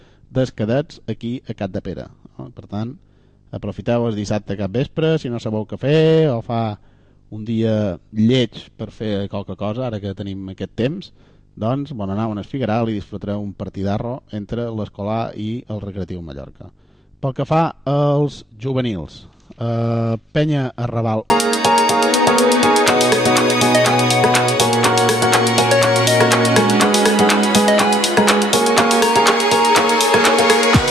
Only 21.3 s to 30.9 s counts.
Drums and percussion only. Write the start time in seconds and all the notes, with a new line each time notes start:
21.40 closed hi-hat
21.53 closed hi-hat
21.65 closed hi-hat
21.78 closed hi-hat
21.89 closed hi-hat
22.03 closed hi-hat
22.14 closed hi-hat
22.27 closed hi-hat
22.38 closed hi-hat
22.52 closed hi-hat
22.63 closed hi-hat
22.76 closed hi-hat
22.87 clap, closed hi-hat
23.01 open hi-hat
23.12 cross-stick, open hi-hat
23.25 closed hi-hat
23.37 clap, closed hi-hat
23.50 closed hi-hat
23.61 open hi-hat
23.75 closed hi-hat
23.86 clap, closed hi-hat
23.99 closed hi-hat
24.10 open hi-hat
24.24 cross-stick, closed hi-hat
24.35 clap, closed hi-hat
24.48 closed hi-hat
24.60 open hi-hat
24.73 closed hi-hat
24.84 clap, closed hi-hat
24.98 open hi-hat
25.09 cross-stick, open hi-hat
25.22 closed hi-hat
25.33 clap, closed hi-hat
25.47 closed hi-hat
25.58 open hi-hat
25.71 closed hi-hat
25.83 clap, closed hi-hat
25.96 closed hi-hat
26.07 open hi-hat
26.20 cross-stick, closed hi-hat
26.32 clap, closed hi-hat
26.45 closed hi-hat
26.56 cross-stick, open hi-hat
26.70 closed hi-hat
26.81 clap, closed hi-hat
26.94 open hi-hat
27.06 cross-stick, open hi-hat
27.19 closed hi-hat
27.30 clap, closed hi-hat
27.43 closed hi-hat
27.55 open hi-hat
27.68 closed hi-hat
27.79 clap, closed hi-hat
27.93 closed hi-hat
28.04 open hi-hat
28.17 cross-stick, closed hi-hat
28.28 clap, closed hi-hat
28.42 closed hi-hat
28.53 open hi-hat
28.66 closed hi-hat
28.78 clap, closed hi-hat
28.91 open hi-hat
29.02 cross-stick, open hi-hat
29.16 closed hi-hat
29.27 clap, closed hi-hat
29.40 closed hi-hat
29.51 open hi-hat
29.65 closed hi-hat
29.76 clap, closed hi-hat
29.89 closed hi-hat
30.01 open hi-hat
30.14 cross-stick, closed hi-hat
30.25 clap, closed hi-hat
30.38 closed hi-hat
30.50 cross-stick, open hi-hat
30.63 closed hi-hat
30.74 kick, clap, closed hi-hat, tambourine